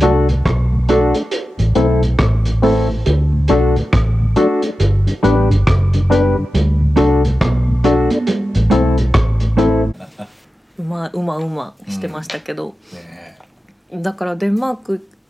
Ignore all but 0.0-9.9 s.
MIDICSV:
0, 0, Header, 1, 7, 480
1, 0, Start_track
1, 0, Tempo, 868810
1, 1694, Time_signature, 4, 2, 24, 8
1, 5488, End_track
2, 0, Start_track
2, 0, Title_t, "Synth stab"
2, 0, Program_c, 0, 62
2, 10, Note_on_c, 0, 62, 92
2, 15, Note_on_c, 0, 66, 84
2, 18, Note_on_c, 0, 69, 111
2, 153, Note_off_c, 0, 62, 0
2, 155, Note_off_c, 0, 66, 0
2, 157, Note_off_c, 0, 69, 0
2, 491, Note_on_c, 0, 62, 92
2, 495, Note_on_c, 0, 66, 88
2, 499, Note_on_c, 0, 69, 98
2, 634, Note_off_c, 0, 62, 0
2, 636, Note_off_c, 0, 66, 0
2, 638, Note_off_c, 0, 69, 0
2, 970, Note_on_c, 0, 60, 96
2, 974, Note_on_c, 0, 64, 85
2, 977, Note_on_c, 0, 69, 99
2, 1113, Note_off_c, 0, 60, 0
2, 1115, Note_off_c, 0, 64, 0
2, 1117, Note_off_c, 0, 69, 0
2, 1449, Note_on_c, 0, 60, 92
2, 1453, Note_on_c, 0, 64, 84
2, 1456, Note_on_c, 0, 69, 99
2, 1593, Note_off_c, 0, 60, 0
2, 1594, Note_off_c, 0, 64, 0
2, 1596, Note_off_c, 0, 69, 0
2, 1930, Note_on_c, 0, 62, 92
2, 1933, Note_on_c, 0, 66, 87
2, 1936, Note_on_c, 0, 69, 98
2, 2073, Note_off_c, 0, 62, 0
2, 2075, Note_off_c, 0, 66, 0
2, 2076, Note_off_c, 0, 69, 0
2, 2410, Note_on_c, 0, 62, 88
2, 2412, Note_on_c, 0, 66, 84
2, 2416, Note_on_c, 0, 69, 111
2, 2553, Note_off_c, 0, 62, 0
2, 2554, Note_off_c, 0, 66, 0
2, 2556, Note_off_c, 0, 69, 0
2, 2888, Note_on_c, 0, 62, 89
2, 2892, Note_on_c, 0, 67, 93
2, 2895, Note_on_c, 0, 71, 98
2, 3032, Note_off_c, 0, 62, 0
2, 3034, Note_off_c, 0, 67, 0
2, 3036, Note_off_c, 0, 71, 0
2, 3369, Note_on_c, 0, 62, 87
2, 3372, Note_on_c, 0, 67, 81
2, 3377, Note_on_c, 0, 71, 102
2, 3513, Note_off_c, 0, 62, 0
2, 3515, Note_off_c, 0, 67, 0
2, 3517, Note_off_c, 0, 71, 0
2, 3849, Note_on_c, 0, 62, 89
2, 3853, Note_on_c, 0, 66, 84
2, 3855, Note_on_c, 0, 69, 109
2, 3993, Note_off_c, 0, 62, 0
2, 3995, Note_off_c, 0, 66, 0
2, 3996, Note_off_c, 0, 69, 0
2, 4332, Note_on_c, 0, 62, 94
2, 4335, Note_on_c, 0, 66, 86
2, 4339, Note_on_c, 0, 69, 102
2, 4475, Note_off_c, 0, 62, 0
2, 4476, Note_off_c, 0, 66, 0
2, 4478, Note_off_c, 0, 69, 0
2, 4813, Note_on_c, 0, 60, 94
2, 4816, Note_on_c, 0, 64, 89
2, 4818, Note_on_c, 0, 69, 104
2, 4955, Note_off_c, 0, 60, 0
2, 4957, Note_off_c, 0, 64, 0
2, 4958, Note_off_c, 0, 69, 0
2, 5291, Note_on_c, 0, 60, 101
2, 5295, Note_on_c, 0, 64, 88
2, 5299, Note_on_c, 0, 69, 99
2, 5434, Note_off_c, 0, 60, 0
2, 5437, Note_off_c, 0, 64, 0
2, 5438, Note_off_c, 0, 69, 0
2, 5488, End_track
3, 0, Start_track
3, 0, Title_t, "Clean electric guitar"
3, 0, Program_c, 1, 27
3, 12, Note_on_c, 1, 57, 75
3, 14, Note_on_c, 1, 62, 85
3, 17, Note_on_c, 1, 66, 75
3, 21, Note_on_c, 1, 69, 82
3, 140, Note_off_c, 1, 57, 0
3, 141, Note_off_c, 1, 62, 0
3, 142, Note_off_c, 1, 66, 0
3, 144, Note_off_c, 1, 69, 0
3, 491, Note_on_c, 1, 57, 77
3, 496, Note_on_c, 1, 62, 95
3, 499, Note_on_c, 1, 66, 94
3, 500, Note_on_c, 1, 69, 98
3, 620, Note_off_c, 1, 57, 0
3, 622, Note_off_c, 1, 62, 0
3, 623, Note_off_c, 1, 66, 0
3, 624, Note_off_c, 1, 69, 0
3, 972, Note_on_c, 1, 57, 78
3, 976, Note_on_c, 1, 60, 83
3, 978, Note_on_c, 1, 64, 81
3, 981, Note_on_c, 1, 69, 85
3, 1100, Note_off_c, 1, 57, 0
3, 1102, Note_off_c, 1, 60, 0
3, 1103, Note_off_c, 1, 64, 0
3, 1104, Note_off_c, 1, 69, 0
3, 1455, Note_on_c, 1, 57, 74
3, 1458, Note_on_c, 1, 60, 67
3, 1460, Note_on_c, 1, 64, 70
3, 1461, Note_on_c, 1, 69, 69
3, 1581, Note_off_c, 1, 57, 0
3, 1583, Note_off_c, 1, 60, 0
3, 1584, Note_off_c, 1, 64, 0
3, 1584, Note_off_c, 1, 69, 0
3, 1933, Note_on_c, 1, 57, 101
3, 1936, Note_on_c, 1, 62, 94
3, 1938, Note_on_c, 1, 66, 100
3, 1941, Note_on_c, 1, 69, 94
3, 2061, Note_off_c, 1, 57, 0
3, 2062, Note_off_c, 1, 62, 0
3, 2063, Note_off_c, 1, 66, 0
3, 2065, Note_off_c, 1, 69, 0
3, 2413, Note_on_c, 1, 57, 75
3, 2417, Note_on_c, 1, 62, 88
3, 2417, Note_on_c, 1, 66, 81
3, 2421, Note_on_c, 1, 69, 90
3, 2541, Note_off_c, 1, 57, 0
3, 2543, Note_off_c, 1, 62, 0
3, 2543, Note_off_c, 1, 66, 0
3, 2545, Note_off_c, 1, 69, 0
3, 2888, Note_on_c, 1, 55, 93
3, 2893, Note_on_c, 1, 59, 98
3, 2894, Note_on_c, 1, 62, 93
3, 2897, Note_on_c, 1, 67, 89
3, 3019, Note_off_c, 1, 55, 0
3, 3021, Note_off_c, 1, 59, 0
3, 3022, Note_off_c, 1, 62, 0
3, 3023, Note_off_c, 1, 67, 0
3, 3373, Note_on_c, 1, 55, 74
3, 3376, Note_on_c, 1, 59, 68
3, 3379, Note_on_c, 1, 62, 73
3, 3382, Note_on_c, 1, 67, 72
3, 3501, Note_off_c, 1, 55, 0
3, 3503, Note_off_c, 1, 59, 0
3, 3504, Note_off_c, 1, 62, 0
3, 3505, Note_off_c, 1, 67, 0
3, 3846, Note_on_c, 1, 57, 88
3, 3851, Note_on_c, 1, 62, 84
3, 3853, Note_on_c, 1, 66, 91
3, 3855, Note_on_c, 1, 69, 96
3, 3977, Note_off_c, 1, 57, 0
3, 3980, Note_off_c, 1, 62, 0
3, 3981, Note_off_c, 1, 66, 0
3, 3982, Note_off_c, 1, 69, 0
3, 4332, Note_on_c, 1, 57, 88
3, 4333, Note_on_c, 1, 62, 85
3, 4337, Note_on_c, 1, 66, 96
3, 4340, Note_on_c, 1, 69, 102
3, 4461, Note_off_c, 1, 57, 0
3, 4461, Note_off_c, 1, 62, 0
3, 4463, Note_off_c, 1, 66, 0
3, 4464, Note_off_c, 1, 69, 0
3, 4807, Note_on_c, 1, 57, 77
3, 4810, Note_on_c, 1, 60, 82
3, 4814, Note_on_c, 1, 64, 82
3, 4815, Note_on_c, 1, 69, 89
3, 4938, Note_off_c, 1, 57, 0
3, 4940, Note_off_c, 1, 60, 0
3, 4942, Note_off_c, 1, 64, 0
3, 4942, Note_off_c, 1, 69, 0
3, 5287, Note_on_c, 1, 57, 78
3, 5289, Note_on_c, 1, 60, 82
3, 5293, Note_on_c, 1, 64, 87
3, 5294, Note_on_c, 1, 69, 80
3, 5418, Note_off_c, 1, 57, 0
3, 5419, Note_off_c, 1, 60, 0
3, 5421, Note_off_c, 1, 64, 0
3, 5422, Note_off_c, 1, 69, 0
3, 5488, End_track
4, 0, Start_track
4, 0, Title_t, "Tonewheel organ"
4, 0, Program_c, 2, 16
4, 16, Note_on_c, 2, 54, 79
4, 18, Note_on_c, 2, 57, 72
4, 18, Note_on_c, 2, 62, 85
4, 74, Note_off_c, 2, 54, 0
4, 75, Note_off_c, 2, 57, 0
4, 75, Note_off_c, 2, 62, 0
4, 159, Note_on_c, 2, 38, 60
4, 160, Note_on_c, 2, 45, 58
4, 198, Note_off_c, 2, 38, 0
4, 198, Note_off_c, 2, 45, 0
4, 400, Note_on_c, 2, 45, 53
4, 403, Note_on_c, 2, 38, 53
4, 438, Note_off_c, 2, 45, 0
4, 440, Note_off_c, 2, 38, 0
4, 494, Note_on_c, 2, 54, 70
4, 497, Note_on_c, 2, 57, 68
4, 499, Note_on_c, 2, 62, 83
4, 553, Note_off_c, 2, 54, 0
4, 554, Note_off_c, 2, 57, 0
4, 555, Note_off_c, 2, 62, 0
4, 637, Note_on_c, 2, 57, 68
4, 642, Note_on_c, 2, 62, 83
4, 677, Note_off_c, 2, 57, 0
4, 679, Note_off_c, 2, 62, 0
4, 876, Note_on_c, 2, 45, 51
4, 916, Note_off_c, 2, 45, 0
4, 971, Note_on_c, 2, 52, 67
4, 972, Note_on_c, 2, 57, 66
4, 974, Note_on_c, 2, 60, 71
4, 1031, Note_off_c, 2, 52, 0
4, 1032, Note_off_c, 2, 57, 0
4, 1033, Note_off_c, 2, 60, 0
4, 1117, Note_on_c, 2, 45, 60
4, 1157, Note_off_c, 2, 45, 0
4, 1359, Note_on_c, 2, 45, 59
4, 1398, Note_off_c, 2, 45, 0
4, 1452, Note_on_c, 2, 52, 78
4, 1453, Note_on_c, 2, 57, 68
4, 1454, Note_on_c, 2, 60, 85
4, 1512, Note_off_c, 2, 52, 0
4, 1513, Note_off_c, 2, 57, 0
4, 1513, Note_off_c, 2, 60, 0
4, 1600, Note_on_c, 2, 45, 60
4, 1638, Note_off_c, 2, 45, 0
4, 1836, Note_on_c, 2, 38, 56
4, 1839, Note_on_c, 2, 45, 52
4, 1876, Note_off_c, 2, 38, 0
4, 1878, Note_off_c, 2, 45, 0
4, 1928, Note_on_c, 2, 54, 81
4, 1930, Note_on_c, 2, 57, 74
4, 1933, Note_on_c, 2, 62, 91
4, 1990, Note_off_c, 2, 54, 0
4, 1991, Note_off_c, 2, 57, 0
4, 1993, Note_off_c, 2, 62, 0
4, 2076, Note_on_c, 2, 45, 64
4, 2079, Note_on_c, 2, 38, 62
4, 2117, Note_off_c, 2, 45, 0
4, 2118, Note_off_c, 2, 38, 0
4, 2319, Note_on_c, 2, 38, 57
4, 2319, Note_on_c, 2, 45, 54
4, 2358, Note_off_c, 2, 38, 0
4, 2358, Note_off_c, 2, 45, 0
4, 2412, Note_on_c, 2, 54, 80
4, 2415, Note_on_c, 2, 57, 71
4, 2417, Note_on_c, 2, 62, 78
4, 2472, Note_off_c, 2, 54, 0
4, 2474, Note_off_c, 2, 57, 0
4, 2474, Note_off_c, 2, 62, 0
4, 2558, Note_on_c, 2, 57, 72
4, 2563, Note_on_c, 2, 62, 82
4, 2598, Note_off_c, 2, 57, 0
4, 2600, Note_off_c, 2, 62, 0
4, 2798, Note_on_c, 2, 43, 56
4, 2799, Note_on_c, 2, 50, 58
4, 2838, Note_off_c, 2, 43, 0
4, 2838, Note_off_c, 2, 50, 0
4, 2898, Note_on_c, 2, 55, 72
4, 2898, Note_on_c, 2, 59, 62
4, 2901, Note_on_c, 2, 62, 83
4, 2955, Note_off_c, 2, 55, 0
4, 2955, Note_off_c, 2, 59, 0
4, 2957, Note_off_c, 2, 62, 0
4, 3038, Note_on_c, 2, 50, 65
4, 3040, Note_on_c, 2, 43, 61
4, 3077, Note_off_c, 2, 50, 0
4, 3078, Note_off_c, 2, 43, 0
4, 3284, Note_on_c, 2, 43, 58
4, 3285, Note_on_c, 2, 50, 59
4, 3320, Note_off_c, 2, 43, 0
4, 3321, Note_off_c, 2, 50, 0
4, 3376, Note_on_c, 2, 55, 75
4, 3379, Note_on_c, 2, 59, 65
4, 3381, Note_on_c, 2, 62, 79
4, 3434, Note_off_c, 2, 55, 0
4, 3436, Note_off_c, 2, 59, 0
4, 3437, Note_off_c, 2, 62, 0
4, 3524, Note_on_c, 2, 43, 60
4, 3524, Note_on_c, 2, 50, 62
4, 3561, Note_off_c, 2, 43, 0
4, 3561, Note_off_c, 2, 50, 0
4, 3762, Note_on_c, 2, 38, 51
4, 3763, Note_on_c, 2, 45, 55
4, 3800, Note_off_c, 2, 38, 0
4, 3800, Note_off_c, 2, 45, 0
4, 3859, Note_on_c, 2, 54, 82
4, 3862, Note_on_c, 2, 57, 77
4, 3862, Note_on_c, 2, 62, 86
4, 3916, Note_off_c, 2, 54, 0
4, 3917, Note_off_c, 2, 57, 0
4, 3917, Note_off_c, 2, 62, 0
4, 4002, Note_on_c, 2, 38, 55
4, 4004, Note_on_c, 2, 45, 60
4, 4040, Note_off_c, 2, 38, 0
4, 4041, Note_off_c, 2, 45, 0
4, 4244, Note_on_c, 2, 38, 54
4, 4244, Note_on_c, 2, 45, 59
4, 4281, Note_off_c, 2, 38, 0
4, 4281, Note_off_c, 2, 45, 0
4, 4342, Note_on_c, 2, 54, 72
4, 4343, Note_on_c, 2, 57, 74
4, 4344, Note_on_c, 2, 62, 77
4, 4397, Note_off_c, 2, 54, 0
4, 4398, Note_off_c, 2, 57, 0
4, 4398, Note_off_c, 2, 62, 0
4, 4485, Note_on_c, 2, 57, 71
4, 4488, Note_on_c, 2, 62, 81
4, 4521, Note_off_c, 2, 57, 0
4, 4523, Note_off_c, 2, 62, 0
4, 4726, Note_on_c, 2, 45, 57
4, 4762, Note_off_c, 2, 45, 0
4, 4815, Note_on_c, 2, 52, 76
4, 4815, Note_on_c, 2, 57, 66
4, 4818, Note_on_c, 2, 60, 75
4, 4874, Note_off_c, 2, 52, 0
4, 4874, Note_off_c, 2, 57, 0
4, 4876, Note_off_c, 2, 60, 0
4, 4962, Note_on_c, 2, 45, 63
4, 5000, Note_off_c, 2, 45, 0
4, 5203, Note_on_c, 2, 45, 58
4, 5241, Note_off_c, 2, 45, 0
4, 5296, Note_on_c, 2, 52, 73
4, 5297, Note_on_c, 2, 57, 69
4, 5298, Note_on_c, 2, 60, 81
4, 5355, Note_off_c, 2, 52, 0
4, 5355, Note_off_c, 2, 57, 0
4, 5356, Note_off_c, 2, 60, 0
4, 5442, Note_on_c, 2, 45, 60
4, 5480, Note_off_c, 2, 45, 0
4, 5488, End_track
5, 0, Start_track
5, 0, Title_t, "Fingered electric bass"
5, 0, Program_c, 3, 33
5, 20, Note_on_c, 3, 36, 77
5, 244, Note_off_c, 3, 36, 0
5, 255, Note_on_c, 3, 35, 97
5, 618, Note_off_c, 3, 35, 0
5, 882, Note_on_c, 3, 33, 93
5, 971, Note_off_c, 3, 33, 0
5, 974, Note_on_c, 3, 35, 94
5, 1201, Note_off_c, 3, 35, 0
5, 1215, Note_on_c, 3, 33, 88
5, 1673, Note_off_c, 3, 33, 0
5, 1697, Note_on_c, 3, 38, 113
5, 1922, Note_off_c, 3, 38, 0
5, 1937, Note_on_c, 3, 35, 90
5, 2073, Note_off_c, 3, 35, 0
5, 2177, Note_on_c, 3, 33, 86
5, 2403, Note_off_c, 3, 33, 0
5, 2654, Note_on_c, 3, 31, 98
5, 2791, Note_off_c, 3, 31, 0
5, 2898, Note_on_c, 3, 33, 94
5, 3033, Note_off_c, 3, 33, 0
5, 3044, Note_on_c, 3, 31, 94
5, 3132, Note_off_c, 3, 31, 0
5, 3138, Note_on_c, 3, 30, 102
5, 3500, Note_off_c, 3, 30, 0
5, 3619, Note_on_c, 3, 38, 113
5, 3844, Note_off_c, 3, 38, 0
5, 3861, Note_on_c, 3, 36, 83
5, 4085, Note_off_c, 3, 36, 0
5, 4098, Note_on_c, 3, 35, 94
5, 4460, Note_off_c, 3, 35, 0
5, 4727, Note_on_c, 3, 33, 92
5, 4814, Note_off_c, 3, 33, 0
5, 4820, Note_on_c, 3, 35, 96
5, 5044, Note_off_c, 3, 35, 0
5, 5059, Note_on_c, 3, 33, 87
5, 5488, Note_off_c, 3, 33, 0
5, 5488, End_track
6, 0, Start_track
6, 0, Title_t, "Muted clean electric guitar strokes"
6, 1601, Note_on_c, 9, 29, 38
6, 1656, Note_off_c, 9, 29, 0
6, 3515, Note_on_c, 9, 29, 48
6, 3571, Note_off_c, 9, 29, 0
6, 5437, Note_on_c, 9, 29, 43
6, 5488, Note_off_c, 9, 29, 0
6, 5488, End_track
7, 0, Start_track
7, 0, Title_t, "Drums"
7, 3, Note_on_c, 9, 42, 82
7, 58, Note_off_c, 9, 42, 0
7, 160, Note_on_c, 9, 42, 46
7, 215, Note_off_c, 9, 42, 0
7, 252, Note_on_c, 9, 36, 114
7, 252, Note_on_c, 9, 37, 102
7, 256, Note_on_c, 9, 42, 70
7, 307, Note_off_c, 9, 36, 0
7, 307, Note_off_c, 9, 37, 0
7, 311, Note_off_c, 9, 42, 0
7, 490, Note_on_c, 9, 42, 74
7, 545, Note_off_c, 9, 42, 0
7, 633, Note_on_c, 9, 42, 59
7, 688, Note_off_c, 9, 42, 0
7, 726, Note_on_c, 9, 42, 89
7, 781, Note_off_c, 9, 42, 0
7, 878, Note_on_c, 9, 42, 51
7, 934, Note_off_c, 9, 42, 0
7, 969, Note_on_c, 9, 42, 64
7, 1024, Note_off_c, 9, 42, 0
7, 1120, Note_on_c, 9, 42, 47
7, 1175, Note_off_c, 9, 42, 0
7, 1208, Note_on_c, 9, 37, 104
7, 1209, Note_on_c, 9, 42, 85
7, 1212, Note_on_c, 9, 36, 91
7, 1264, Note_off_c, 9, 37, 0
7, 1264, Note_off_c, 9, 42, 0
7, 1267, Note_off_c, 9, 36, 0
7, 1356, Note_on_c, 9, 42, 50
7, 1411, Note_off_c, 9, 42, 0
7, 1454, Note_on_c, 9, 46, 45
7, 1509, Note_off_c, 9, 46, 0
7, 1690, Note_on_c, 9, 42, 79
7, 1746, Note_off_c, 9, 42, 0
7, 1922, Note_on_c, 9, 42, 70
7, 1977, Note_off_c, 9, 42, 0
7, 2079, Note_on_c, 9, 42, 48
7, 2134, Note_off_c, 9, 42, 0
7, 2170, Note_on_c, 9, 37, 104
7, 2172, Note_on_c, 9, 36, 115
7, 2174, Note_on_c, 9, 42, 78
7, 2225, Note_off_c, 9, 37, 0
7, 2227, Note_off_c, 9, 36, 0
7, 2229, Note_off_c, 9, 42, 0
7, 2409, Note_on_c, 9, 42, 68
7, 2464, Note_off_c, 9, 42, 0
7, 2555, Note_on_c, 9, 42, 62
7, 2610, Note_off_c, 9, 42, 0
7, 2650, Note_on_c, 9, 42, 81
7, 2706, Note_off_c, 9, 42, 0
7, 2803, Note_on_c, 9, 42, 53
7, 2858, Note_off_c, 9, 42, 0
7, 2896, Note_on_c, 9, 42, 65
7, 2951, Note_off_c, 9, 42, 0
7, 3045, Note_on_c, 9, 42, 52
7, 3100, Note_off_c, 9, 42, 0
7, 3133, Note_on_c, 9, 37, 110
7, 3134, Note_on_c, 9, 42, 94
7, 3135, Note_on_c, 9, 36, 93
7, 3188, Note_off_c, 9, 37, 0
7, 3189, Note_off_c, 9, 42, 0
7, 3190, Note_off_c, 9, 36, 0
7, 3278, Note_on_c, 9, 42, 51
7, 3334, Note_off_c, 9, 42, 0
7, 3380, Note_on_c, 9, 42, 65
7, 3435, Note_off_c, 9, 42, 0
7, 3615, Note_on_c, 9, 64, 68
7, 3618, Note_on_c, 9, 42, 75
7, 3671, Note_off_c, 9, 64, 0
7, 3673, Note_off_c, 9, 42, 0
7, 3850, Note_on_c, 9, 42, 73
7, 3905, Note_off_c, 9, 42, 0
7, 4005, Note_on_c, 9, 42, 50
7, 4060, Note_off_c, 9, 42, 0
7, 4095, Note_on_c, 9, 36, 106
7, 4096, Note_on_c, 9, 37, 101
7, 4096, Note_on_c, 9, 63, 55
7, 4100, Note_on_c, 9, 42, 78
7, 4150, Note_off_c, 9, 36, 0
7, 4151, Note_off_c, 9, 37, 0
7, 4151, Note_off_c, 9, 63, 0
7, 4155, Note_off_c, 9, 42, 0
7, 4333, Note_on_c, 9, 42, 79
7, 4388, Note_off_c, 9, 42, 0
7, 4477, Note_on_c, 9, 42, 60
7, 4480, Note_on_c, 9, 63, 64
7, 4533, Note_off_c, 9, 42, 0
7, 4535, Note_off_c, 9, 63, 0
7, 4568, Note_on_c, 9, 42, 77
7, 4576, Note_on_c, 9, 64, 71
7, 4623, Note_off_c, 9, 42, 0
7, 4631, Note_off_c, 9, 64, 0
7, 4722, Note_on_c, 9, 42, 54
7, 4777, Note_off_c, 9, 42, 0
7, 4812, Note_on_c, 9, 42, 61
7, 4813, Note_on_c, 9, 64, 59
7, 4867, Note_off_c, 9, 42, 0
7, 4869, Note_off_c, 9, 64, 0
7, 4959, Note_on_c, 9, 42, 55
7, 5014, Note_off_c, 9, 42, 0
7, 5050, Note_on_c, 9, 37, 112
7, 5051, Note_on_c, 9, 42, 87
7, 5053, Note_on_c, 9, 36, 104
7, 5105, Note_off_c, 9, 37, 0
7, 5106, Note_off_c, 9, 42, 0
7, 5109, Note_off_c, 9, 36, 0
7, 5194, Note_on_c, 9, 42, 50
7, 5249, Note_off_c, 9, 42, 0
7, 5295, Note_on_c, 9, 42, 60
7, 5350, Note_off_c, 9, 42, 0
7, 5488, End_track
0, 0, End_of_file